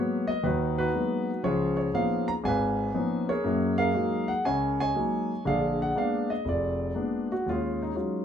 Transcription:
Already playing: F#3 G#3 A#3 B3 A#4 B4 C#5
0.27 D#5
0.43 D#2 D#3 D#4 F#4 B4
0.78 D#4 F#4 B4
0.94 F#3 G#3 A#3 B3
1.43 C#2 F3 F4 G#4 C#5
1.77 C#5
1.94 F3 A#3 B3 C#4 D#4 F5
2.28 A#5
2.44 G#1 G#2 B4 F5 G#5
2.94 F3 A#3 B3 C#4 D#4
3.29 G#4 A#4 C#5
3.44 F#2 A#3
3.78 G#4 A#4 F5
3.94 F#3 G#3 A#3 D#4
4.28 F#5
4.45 C#2 C#5 D#5 G#5
4.80 C#5 D#5 G#5
4.95 F#3 G#3 A#3 D#4
5.45 A#1 D3 G#4 D5 F5
5.82 F#5
5.95 G#3 A#3 B3 D4 F5
6.30 D#5
6.45 F1 F4 G#4 D5
6.95 G#3 A#3 B3 D4
7.32 F#4
7.46 D#2 G#3 C#4 F4
7.82 D#4
7.95 F#3 G#3 C#4 D#4 F4

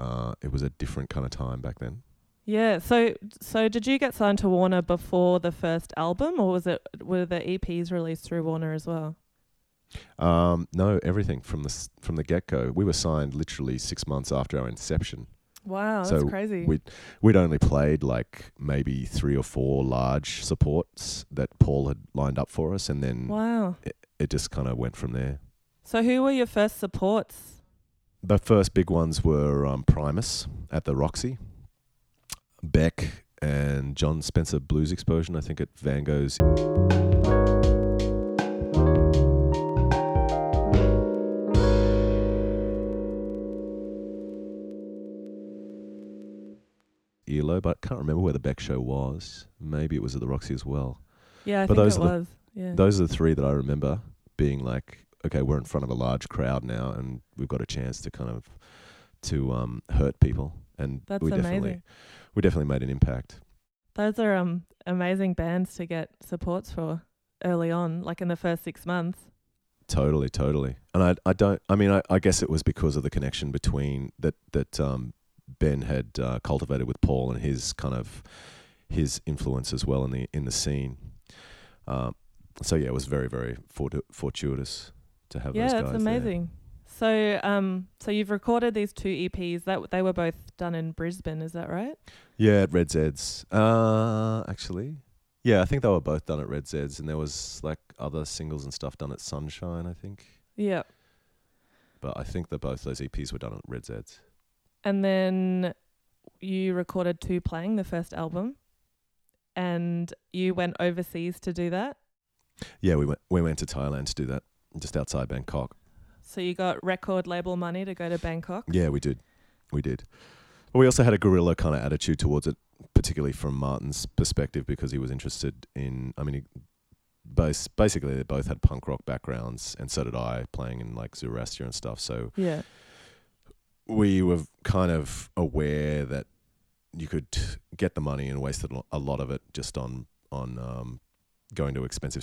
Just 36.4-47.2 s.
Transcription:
Already playing: D#2 D#3 D#4 F4 F#4 G#4 C#5
36.41 kick
36.57 closed hi-hat
36.77 F#2
36.90 cross-stick, closed hi-hat
37.12 kick
37.23 G#3 D#4 F#4, closed hi-hat
37.28 G#1 A#4 B4 C#5
37.47 closed hi-hat
37.63 kick, closed hi-hat
38.00 closed hi-hat
38.38 cross-stick, closed hi-hat
38.61 muted fingered electric bass stroke
38.72 D#3 D#4, closed hi-hat
38.76 D#2 F4 G4 C5
38.86 C#5
38.95 kick
39.14 C#2, closed hi-hat
39.52 A#5, closed hi-hat
39.76 B1, cross-stick
39.91 C#5 G5 A#5, cross-stick, closed hi-hat
40.15 A#4 G5, kick
40.29 D#5 F5, closed hi-hat
40.53 G4 D#5, kick, closed hi-hat
40.66 G#3 D#4
40.71 G#1 F#4 A#4, kick, snare
40.78 B4 C#5
41.47 G#3 D#4
41.54 G#1 F#4 A#4, kick, crash
41.60 B4 C#5

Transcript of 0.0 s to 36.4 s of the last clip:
uh, it was a different kind of time back then. Yeah. So so did you get signed to Warner before the first album, or was it were the EPs released through Warner as well? Um, no, everything from the from the get go. We were signed literally six months after our inception. Wow, that's crazy. we- We'd only played like maybe three or four large supports that Paul had lined up for us, and then wow. it just kind of went from there. So who were your first supports? The first big ones were um, Primus at the Roxy, Beck and Jon Spencer Blues Explosion. I think at Van Gogh's